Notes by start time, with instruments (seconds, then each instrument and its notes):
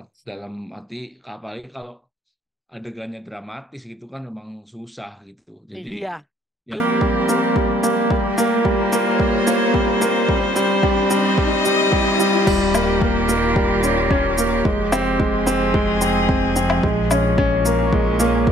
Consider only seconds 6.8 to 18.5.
Already playing: string quartet F3 C4 G4, grand piano G3 A#3, riser
7.01 grand piano G3, kick
7.29 grand piano A#3, shaker
7.56 grand piano G3, kick
7.83 grand piano A#3, shaker
8.10 grand piano G3, string quartet A#3, kick
8.38 grand piano A#3, shaker
8.42 string quartet F4
8.64 grand piano G3, string quartet C5, kick
8.92 grand piano A#3, shaker
9.09 string quartet C#5
9.20 grand piano G3, kick
9.47 grand piano A#3, shaker
9.74 grand piano G3, kick
10.01 grand piano A#3, shaker
10.28 grand piano G3, string quartet C4, kick
10.56 grand piano G3, shaker
10.70 string quartet G4
10.83 grand piano G3, kick
11.02 string quartet D#5
11.10 grand piano G3, shaker
11.38 grand piano G3, kick
11.65 grand piano G3, shaker
11.92 grand piano G3, kick
12.19 grand piano G3, shaker
12.46 analog synth bass D#1, string quartet D#3, grand piano G3, kick, crash
12.54 string quartet A#3
12.74 grand piano A#3, string quartet F4, low woodblock, shaker
13.02 grand piano A#3, kick
13.29 grand piano A#3, shaker
13.56 grand piano G3, kick
13.83 grand piano C#4, shaker
14.11 grand piano C#4, kick
14.38 grand piano A#3, shaker
14.65 analog synth bass F1, string quartet F3, grand piano G#3, kick
14.92 grand piano C4, low woodblock, shaker
15.08 string quartet C4
15.20 grand piano G#3, string quartet G#4, kick
15.47 grand piano C4, shaker
15.74 grand piano G#3, kick
16.01 grand piano C4, shaker
16.29 grand piano C4, kick
16.56 grand piano C4, shaker
16.70 low woodblock
16.83 analog synth bass A#1, string quartet A#2, grand piano G#3, kick
17.11 grand piano C#4, low woodblock, shaker
17.38 grand piano C#4, kick
17.49 string quartet C#4
17.65 grand piano A#3, shaker
17.93 grand piano G#3, kick
18.20 grand piano A#3, shaker
18.47 grand piano G#3, kick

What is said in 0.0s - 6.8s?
dalam arti apalagi kalau adegannya dramatis gitu kan memang susah gitu. Jadi Iya. ya